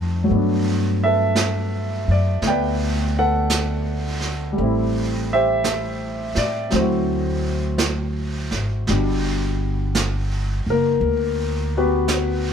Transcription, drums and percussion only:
0.28 brush sweep
1.35 brush sweep, snare, hi-hat pedal
2.42 brush sweep, snare
3.50 brush sweep, snare, hi-hat pedal
4.21 snare
4.57 brush sweep
5.64 brush sweep, snare, hi-hat pedal
6.35 snare
6.70 brush sweep, snare
7.78 brush sweep, snare, hi-hat pedal
8.51 snare
8.87 brush sweep, snare
9.95 brush sweep, snare, hi-hat pedal
11.02 brush sweep
12.08 brush sweep, snare, hi-hat pedal

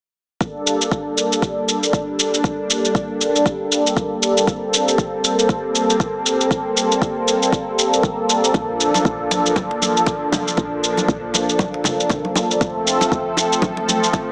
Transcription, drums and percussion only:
0.41 kick, shaker
0.67 shaker
0.81 shaker
0.92 kick, shaker
1.18 shaker
1.32 shaker
1.42 kick, shaker
1.69 shaker
1.83 shaker
1.93 kick, shaker
2.19 shaker
2.34 shaker
2.44 kick, shaker
2.70 shaker
2.85 shaker
2.95 kick, shaker
3.21 shaker
3.36 shaker
3.46 kick, shaker
3.72 shaker
3.87 shaker
3.97 kick, shaker
4.23 shaker
4.37 shaker
4.47 kick, shaker
4.74 shaker
4.88 shaker
4.98 kick, shaker
5.24 shaker
5.39 shaker
5.49 kick, shaker
5.75 shaker
5.90 shaker
6.00 kick, shaker
6.26 shaker
6.41 shaker
6.51 kick, shaker
6.77 shaker
6.92 shaker
7.02 kick, shaker
7.28 shaker
7.43 shaker
7.53 kick, shaker
7.79 shaker
7.93 shaker
8.03 kick, shaker
8.30 shaker
8.44 shaker
8.54 kick, muted conga, shaker
8.81 shaker
8.94 muted conga, high conga, shaker
9.05 kick, shaker
9.31 muted conga, high conga, shaker
9.46 shaker
9.56 kick, high conga, shaker
9.71 muted conga
9.82 high conga, shaker
9.97 shaker
10.06 kick, muted conga, shaker
10.32 high conga, low conga, shaker
10.48 shaker
10.57 kick, muted conga, shaker
10.84 shaker
10.97 muted conga, high conga, shaker
11.08 kick, shaker
11.34 muted conga, high conga, shaker
11.49 shaker
11.59 kick, high conga, shaker
11.74 muted conga
11.84 high conga, low conga, shaker
12.00 shaker
12.09 kick, muted conga, low conga, shaker
12.25 high conga
12.36 high conga, shaker
12.51 shaker
12.61 kick, muted conga, shaker
12.87 shaker
13.01 muted conga, high conga, shaker
13.12 kick, shaker
13.37 muted conga, high conga, shaker
13.53 shaker
13.62 kick, high conga, shaker
13.77 muted conga
13.89 high conga, shaker
14.04 shaker
14.13 kick, muted conga, shaker

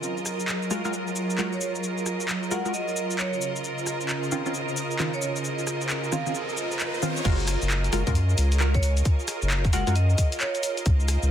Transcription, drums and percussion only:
0.03 shaker
0.17 shaker
0.26 cross-stick, shaker
0.40 shaker
0.48 clap, shaker
0.62 shaker
0.71 cross-stick, shaker
0.85 shaker
0.93 shaker
1.07 shaker
1.16 shaker
1.30 shaker
1.38 clap, shaker
1.53 shaker
1.61 shaker
1.75 shaker
1.83 shaker
1.98 shaker
2.06 cross-stick, shaker
2.20 shaker
2.29 clap, shaker
2.43 shaker
2.51 shaker
2.66 shaker
2.74 shaker
2.88 shaker
2.97 shaker
3.11 shaker
3.19 clap, shaker
3.33 shaker
3.42 shaker
3.56 shaker
3.64 shaker
3.78 shaker
3.87 cross-stick, shaker
4.01 shaker
4.09 clap, shaker
4.23 shaker
4.32 shaker
4.46 shaker
4.54 shaker
4.69 shaker
4.77 shaker
4.91 shaker
4.99 clap, shaker
5.14 shaker
5.22 shaker
5.36 shaker
5.45 shaker
5.59 shaker
5.67 cross-stick, shaker
5.81 shaker
5.90 clap, shaker
6.04 shaker
6.12 cross-stick, shaker
6.26 shaker
6.35 shaker
6.49 shaker
6.57 shaker
6.71 shaker
6.80 clap, shaker
6.94 shaker
7.02 shaker
7.17 shaker
7.25 kick, closed hi-hat, crash, shaker
7.39 shaker
7.48 cross-stick, open hi-hat, shaker
7.62 shaker
7.70 clap, shaker
7.84 closed hi-hat, shaker
7.93 cross-stick, open hi-hat, shaker
8.07 kick, closed hi-hat, shaker
8.15 closed hi-hat, shaker
8.29 shaker
8.38 open hi-hat, shaker
8.52 closed hi-hat, shaker
8.60 clap, shaker
8.74 kick, closed hi-hat, shaker
8.83 open hi-hat, shaker
8.97 closed hi-hat, shaker
9.05 kick, closed hi-hat, shaker
9.20 shaker
9.28 cross-stick, open hi-hat, shaker
9.42 shaker
9.50 clap, shaker
9.65 kick, closed hi-hat, shaker
9.73 open hi-hat, shaker
9.87 closed hi-hat, shaker
9.96 closed hi-hat, shaker
10.10 shaker
10.18 kick, open hi-hat, shaker
10.32 closed hi-hat, shaker
10.41 clap, shaker
10.55 closed hi-hat, shaker
10.63 open hi-hat, shaker
10.77 closed hi-hat, shaker
10.86 kick, closed hi-hat, shaker
11.00 shaker
11.08 cross-stick, open hi-hat, shaker
11.23 shaker

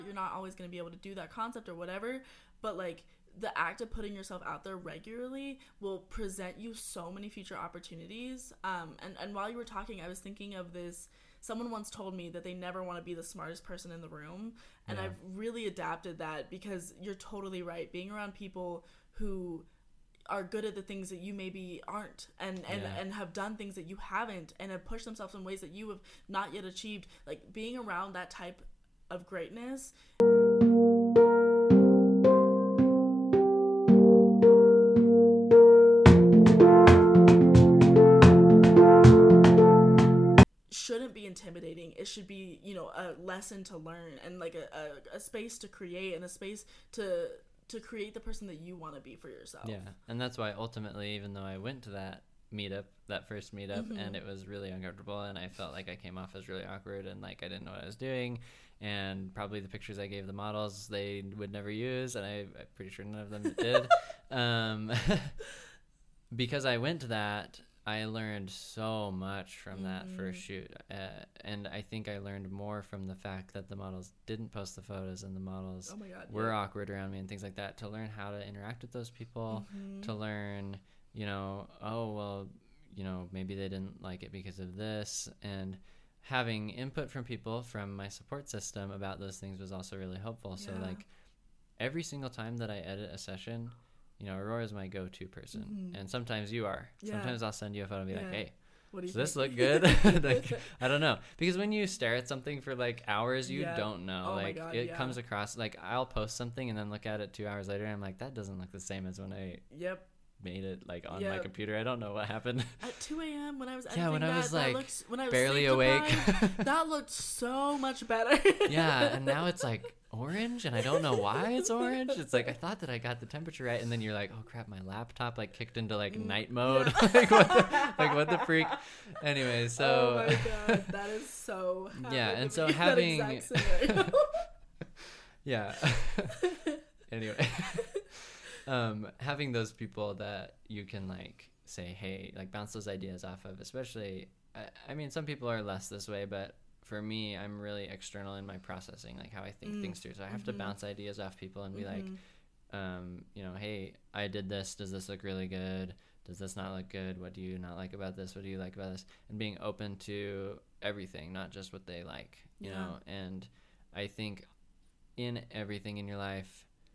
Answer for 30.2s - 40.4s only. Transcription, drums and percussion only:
36.06 cajon bass, cajon slap
36.46 cajon slap
36.87 cajon bass, cajon slap
37.01 cajon slap
37.28 cajon slap
37.41 cajon slap
37.55 cajon bass
37.81 cajon slap
38.22 cajon bass, cajon slap
38.63 cajon slap
39.04 cajon bass
39.17 cajon slap
39.44 cajon slap
39.57 cajon slap
39.98 cajon slap
40.38 cajon bass, cajon slap

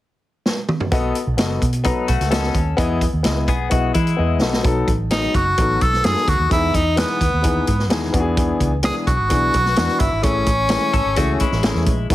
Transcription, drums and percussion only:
0.46 snare
0.69 mid tom
0.80 floor tom
0.92 kick, closed hi-hat
1.15 closed hi-hat
1.38 snare, closed hi-hat
1.62 kick, closed hi-hat
1.73 closed hi-hat
1.84 kick, closed hi-hat
2.08 kick, closed hi-hat
2.20 snare, closed hi-hat
2.31 snare, closed hi-hat
2.43 snare
2.54 kick, closed hi-hat
2.78 kick, closed hi-hat
3.01 kick, closed hi-hat
3.24 snare, closed hi-hat
3.48 kick, closed hi-hat
3.71 kick, closed hi-hat
3.94 kick, closed hi-hat
4.07 closed hi-hat
4.42 snare
4.53 snare
4.64 kick, closed hi-hat
4.88 kick, closed hi-hat
5.10 snare, closed hi-hat
5.34 kick, closed hi-hat
5.58 kick, closed hi-hat
5.81 kick, closed hi-hat
5.93 snare
6.04 snare, closed hi-hat
6.16 snare
6.28 kick, closed hi-hat
6.51 kick, closed hi-hat
6.74 kick, closed hi-hat
6.97 snare, closed hi-hat
7.21 kick, closed hi-hat
7.44 kick, closed hi-hat
7.67 kick, closed hi-hat
7.79 snare
7.90 snare, closed hi-hat
8.02 snare
8.14 kick, closed hi-hat
8.37 kick, closed hi-hat
8.60 kick, closed hi-hat
8.83 snare, closed hi-hat
9.07 kick, closed hi-hat
9.30 kick, closed hi-hat
9.54 kick, closed hi-hat
9.66 snare
9.76 snare, closed hi-hat
9.88 snare
10.00 kick, closed hi-hat
10.23 kick, closed hi-hat
10.46 kick, closed hi-hat
10.69 snare, closed hi-hat
10.93 kick, closed hi-hat
11.16 kick, closed hi-hat
11.40 kick, closed hi-hat
11.52 snare
11.63 snare, closed hi-hat
11.75 snare
11.86 kick, closed hi-hat
12.10 kick, closed hi-hat

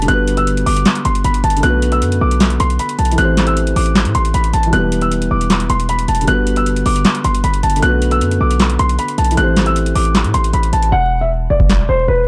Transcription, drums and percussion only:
0.02 closed hi-hat
0.08 closed hi-hat
0.27 closed hi-hat
0.37 closed hi-hat
0.47 closed hi-hat
0.57 closed hi-hat
0.66 open hi-hat
0.76 closed hi-hat
0.85 snare, clap, closed hi-hat
0.95 closed hi-hat
1.05 closed hi-hat
1.15 closed hi-hat
1.24 closed hi-hat
1.34 closed hi-hat
1.44 closed hi-hat
1.50 closed hi-hat
1.57 closed hi-hat
1.63 closed hi-hat
1.82 closed hi-hat
1.92 closed hi-hat
2.02 closed hi-hat
2.12 closed hi-hat
2.31 closed hi-hat
2.40 snare, clap, closed hi-hat
2.50 closed hi-hat
2.60 closed hi-hat
2.70 closed hi-hat
2.79 closed hi-hat
2.89 closed hi-hat
2.99 closed hi-hat
3.05 closed hi-hat
3.11 closed hi-hat
3.18 closed hi-hat
3.37 snare, clap, closed hi-hat
3.47 closed hi-hat
3.57 closed hi-hat
3.67 closed hi-hat
3.76 open hi-hat
3.86 closed hi-hat
3.95 snare, clap, closed hi-hat
4.05 closed hi-hat
4.15 closed hi-hat
4.25 closed hi-hat
4.34 closed hi-hat
4.44 closed hi-hat
4.53 closed hi-hat
4.63 closed hi-hat
4.73 closed hi-hat
4.92 closed hi-hat
5.02 closed hi-hat
5.12 closed hi-hat
5.22 closed hi-hat
5.41 closed hi-hat
5.50 snare, clap, closed hi-hat
5.60 closed hi-hat
5.70 closed hi-hat
5.80 closed hi-hat
5.89 closed hi-hat
5.99 closed hi-hat
6.08 closed hi-hat
6.15 closed hi-hat
6.21 closed hi-hat
6.27 closed hi-hat
6.47 closed hi-hat
6.56 closed hi-hat
6.66 closed hi-hat
6.76 closed hi-hat
6.86 open hi-hat
6.96 closed hi-hat
7.05 snare, clap, closed hi-hat
7.15 closed hi-hat
7.24 closed hi-hat
7.35 closed hi-hat
7.44 closed hi-hat
7.54 closed hi-hat
7.63 closed hi-hat
7.70 closed hi-hat
7.76 closed hi-hat
7.82 closed hi-hat
8.02 closed hi-hat
8.11 closed hi-hat
8.21 closed hi-hat
8.31 closed hi-hat
8.51 closed hi-hat
8.60 snare, clap, closed hi-hat
8.70 closed hi-hat
8.79 closed hi-hat
8.89 closed hi-hat
8.99 closed hi-hat
9.08 closed hi-hat
9.18 closed hi-hat
9.24 closed hi-hat
9.31 closed hi-hat
9.37 closed hi-hat
9.56 snare, clap, closed hi-hat
9.66 closed hi-hat
9.76 closed hi-hat
9.86 closed hi-hat
9.96 open hi-hat
10.05 closed hi-hat
10.15 snare, clap, closed hi-hat
10.24 closed hi-hat
10.34 closed hi-hat
10.44 closed hi-hat
10.53 closed hi-hat
10.63 closed hi-hat
10.73 closed hi-hat
10.82 closed hi-hat
11.60 kick
11.70 snare, clap

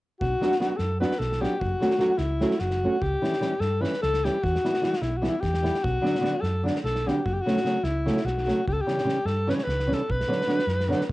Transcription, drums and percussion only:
0.21 kick
0.42 snare
0.52 snare
0.61 snare
0.79 snare
1.02 snare
1.11 snare
1.21 snare
1.32 snare
1.44 snare
1.61 kick
1.82 snare
1.91 snare
2.00 snare
2.18 snare
2.41 snare
2.51 snare
2.59 snare
2.71 snare
3.02 kick
3.24 snare
3.33 snare
3.42 snare
3.61 snare
3.84 snare
3.93 snare
4.03 snare
4.14 snare
4.25 snare
4.44 kick
4.56 snare
4.65 snare
4.74 snare
4.84 snare
4.93 snare
5.02 snare
5.24 snare
5.43 kick, snare
5.54 snare
5.65 snare
5.75 snare
5.84 kick
6.06 snare
6.15 snare
6.25 snare
6.44 snare
6.67 snare
6.75 snare
6.86 snare
6.96 snare
7.08 snare
7.26 kick
7.48 snare
7.57 snare
7.65 snare
7.84 snare
8.07 snare
8.17 snare
8.27 snare
8.38 snare
8.48 snare
8.68 kick
8.88 snare
8.98 snare
9.09 snare
9.27 snare
9.50 snare
9.59 snare
9.69 snare
9.80 snare
9.92 snare
10.10 kick
10.21 snare
10.32 snare
10.41 snare
10.49 snare
10.59 snare
10.69 snare
10.80 snare
10.92 snare
11.01 snare

